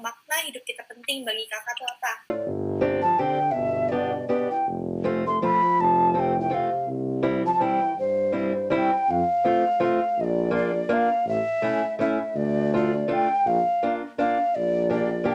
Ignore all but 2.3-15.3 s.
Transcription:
Already playing: A2 D5
2.46 G1
2.81 C4 D4 G4
3.02 F3 A5
3.18 D3 C4 D4 G4 G5
3.51 B2 E5
3.55 G1
3.89 B2 B3 D4 G4 D5
4.28 B2 B3 D4 G4 D5
4.50 E3 G5
4.66 F1
5.04 A3 C4 F4
5.25 A3 C6
5.41 F3 A3 C4 F4 B5
5.78 F1 F3 A5
6.14 C3 A3 C4 F4
6.19 G5
6.35 E3
6.40 G5
6.50 C3 A3 C4 F4
6.54 F5
6.87 C2
7.23 G3 C4 E4
7.42 F3 A5
7.53 F3 A5
7.60 E3 G3 C4 E4 G5
7.97 G2 C5
8.32 G3 C4 E4
8.70 G3 C4 E4
8.77 G5
9.08 F2 F5
9.44 A3 C4 F4
9.80 A3 C4 F4 F5
10.18 A#1 D#5
10.24 D5
10.51 A#3 D4 F4
10.56 D5
10.89 A#3 D4 F4
10.93 F5
11.25 A1 E5
11.62 A3 C#4 E4
11.99 A3 C#4 E4 E5
12.35 D2 D5
12.73 A3 D4 F4 D5
13.08 A3 D4 F4
13.13 G5
13.45 A#1 F5
13.83 A#3 D4 F4
14.18 A#3 D4 F4 F5
14.55 A#1 D5
14.90 A#3 D4 G4 D5
15.24 A#3 D4 G4
15.30 G5

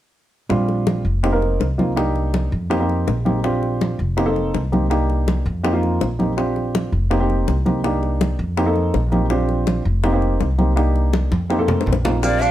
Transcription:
0.49 A#1 G3 C4 D4 F4, high bongo, high conga
0.69 high bongo, high conga
0.87 high bongo, high conga
1.05 F1, high conga
1.23 A#3 C4 D#4 G4, high bongo, high conga
1.32 A#3 C4 D#4 A#4
1.42 high bongo, high conga
1.60 C2, high bongo, low bongo, high conga
1.78 A#3 C4 D#4 F4, high bongo, high conga
1.96 A#3 D4 D#4 G4, high bongo, high conga
2.15 high bongo, high conga
2.34 high bongo, high conga
2.52 F2, high conga
2.70 A#3 C4 D#4 G4, high bongo, high conga
2.79 A#3 C4 D#4 G4
2.89 high bongo, high conga
3.07 A#1, high bongo, low bongo, high conga
3.25 A#3 C4 D#4 G4, high bongo, high conga
3.44 C4 D4 F4 G4, high bongo, high conga
3.63 high bongo, high conga
3.81 high bongo, high conga
3.99 F1, high conga
4.17 A#3 C4 D#4 G4, high bongo, high conga
4.26 A#3 C4 D#4 A4
4.36 high bongo, high conga
4.54 C2, high bongo, low bongo, high conga
4.72 A#3 C4 D#4 G4, high bongo, high conga
4.90 A#3 D4 D#4 G4, high bongo, high conga
5.10 high bongo, high conga
5.28 high bongo, high conga
5.46 F2, high conga
5.63 A#3 C4 D#4 G4, high bongo, high conga
5.73 A#3 C4 D#4 F4
5.83 high bongo, high conga
6.01 A#1, high bongo, low bongo, high conga
6.19 A#3 C4 D#4 G4, high bongo, high conga
6.37 C4 D4 F4 G4, high bongo, high conga
6.56 high bongo, high conga
6.75 high bongo, high conga
6.92 F1, high conga
7.10 A#3 C4 D#4 G4, high bongo, high conga
7.20 A#3 C4 D#4 G4
7.30 high bongo, high conga
7.47 C2, high bongo, low bongo, high conga
7.65 A#3 C4 D#4 G4, high bongo, high conga
7.84 A#3 D4 D#4 G4, high bongo
8.03 high bongo, high conga
8.21 high bongo, high conga
8.39 F2, high conga
8.57 A#3 C4 D#4 G4, high bongo, high conga
8.66 A#3 C4 D#4 A4
8.76 high bongo, high conga
8.94 A#1, high bongo, low bongo, high conga
9.12 A#3 C4 D#4 G4, high bongo, high conga
9.30 C4 D4 F4 G4, high bongo, high conga
9.49 high bongo, high conga
9.67 high bongo, high conga
9.85 F1, high conga
10.04 A#3 C4 D#4 G4, high bongo, high conga
10.13 A#3 C4 D#4 G4
10.22 high bongo, high conga
10.40 C2, high bongo, low bongo, high conga
10.58 A#3 C4 D#4 G4, high bongo, high conga
10.76 A#3 D4 D#4 G4, high bongo, high conga
10.95 high bongo, high conga
11.13 high bongo, high conga
11.31 F2, high conga
11.50 A#3 C4 D#4 G4, high bongo
11.59 A#3 C4 D#4 A4
11.68 high bongo, low conga
11.81 low bongo
11.86 A#1, low conga
11.93 low bongo
12.05 A#3 C4 D#4 F4, low bongo, low conga
12.23 A#3 C4 D4 F4 G4 D5, high bongo, high conga, maracas
12.41 D4 F5, high bongo, high conga, maracas

